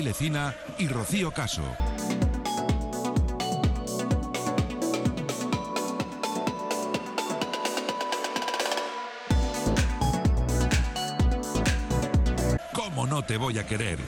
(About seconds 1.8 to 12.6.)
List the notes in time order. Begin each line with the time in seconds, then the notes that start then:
Already playing: B2 F#3 A3 D4 F#4 B4 D5 A5 C#6, riser
1.87 closed hi-hat
1.98 B3, open hi-hat
2.10 snare, closed hi-hat, high conga
2.22 B3, kick, closed hi-hat, high bongo
2.34 B3, closed hi-hat, high conga
2.45 G#5, snare, open hi-hat
2.57 F#3 A3 D4 F#4 B4 E5, closed hi-hat
2.69 A3, kick, snare, closed hi-hat
2.81 closed hi-hat
2.93 B3, open hi-hat
3.05 B3, closed hi-hat
3.16 kick, closed hi-hat
3.28 B3, closed hi-hat
3.40 F#3 F#5, snare, open hi-hat
3.52 closed hi-hat, mid tom
3.64 A3 B3 D4 F#4 B4 F#5, kick, snare, closed hi-hat
3.75 B3, closed hi-hat
3.87 open hi-hat
3.99 B3, closed hi-hat, high conga
4.11 B3, kick, closed hi-hat, high bongo
4.23 closed hi-hat, high conga
4.34 B4, snare, open hi-hat
4.46 A3 D4 F#4 B4 C#5, closed hi-hat
4.58 kick, snare, closed hi-hat
4.70 B3, closed hi-hat
4.82 E4, open hi-hat, high bongo
4.94 snare, closed hi-hat
5.05 B3, kick, closed hi-hat
5.17 B3, closed hi-hat, mid tom
5.29 snare, open hi-hat
5.41 B3, closed hi-hat
5.53 A3 B3 D4 F#4 B4 D5 B5, kick, snare, closed hi-hat
5.65 closed hi-hat
5.76 B3, snare, open hi-hat
5.88 closed hi-hat, high conga
6.00 B3, kick, snare, closed hi-hat, high bongo
6.12 B3, closed hi-hat, high conga
6.23 A5, snare, open hi-hat
6.35 F#3 A3 D4 F#4 B4 E5, closed hi-hat
6.47 B3 F#4 B5, kick, snare, closed hi-hat
6.59 closed hi-hat
6.71 B3, snare, open hi-hat
6.83 closed hi-hat
6.94 B3, kick, snare, closed hi-hat
7.06 B3, closed hi-hat
7.18 A5, snare, open hi-hat
7.30 F#3 A3 D4 F#4 B4 E5, closed hi-hat, mid tom
7.42 A3 B3 D4 F#4 D5 B5, kick, snare, closed hi-hat
7.53 snare, closed hi-hat
7.65 B3, snare, open hi-hat
7.77 snare, closed hi-hat, high conga
7.89 A3 B3 D4 F#4 B4 D5 B5, kick, snare, closed hi-hat, high bongo
8.01 snare, closed hi-hat, high conga
8.12 B3, snare, open hi-hat
8.24 snare, closed hi-hat
8.36 B3 B5, kick, snare, closed hi-hat
8.42 snare
8.48 snare, closed hi-hat
8.54 snare
8.60 A3 B3 D4 F#4 B4 D5 B5, snare, open hi-hat, high bongo
8.66 snare
8.72 snare, closed hi-hat
8.77 snare
9.30 B1 D3 A3 B3 D4 F#4 B4 D5 A5, kick, closed hi-hat, crash
9.42 closed hi-hat, high conga
9.54 B3 B4, open hi-hat
9.66 A1, closed hi-hat, high conga
9.78 B3 B4, kick, clap, closed hi-hat, high bongo
9.90 B3 B4, closed hi-hat
10.01 B1 G#5, open hi-hat, mid tom
10.13 F#3 A3 D4 F#4 B4 E5, closed hi-hat
10.25 A3 A4, kick, closed hi-hat
10.37 B1, closed hi-hat
10.49 B3 B4, open hi-hat
10.61 B3 B4, closed hi-hat
10.72 B1, kick, clap, closed hi-hat
10.84 B3 B4, closed hi-hat
10.96 F#3 F#4 F#5, open hi-hat
11.08 closed hi-hat
11.19 B1 A3 B3 D4 F#4 B4 F#5, kick, closed hi-hat
11.31 B3 B4, closed hi-hat, high conga
11.43 open hi-hat
11.55 A1 B3 B4, closed hi-hat, high conga
11.67 B3 B4, kick, clap, closed hi-hat, high bongo
11.79 closed hi-hat
11.90 B1 B4 B5, open hi-hat, mid tom
12.02 A3 D4 F#4 B4 C#5 D5, closed hi-hat
12.14 kick, closed hi-hat
12.26 B1 B3 B4, closed hi-hat
12.38 A3 D4 E4 F#4 B4 D5 E5, open hi-hat
12.50 closed hi-hat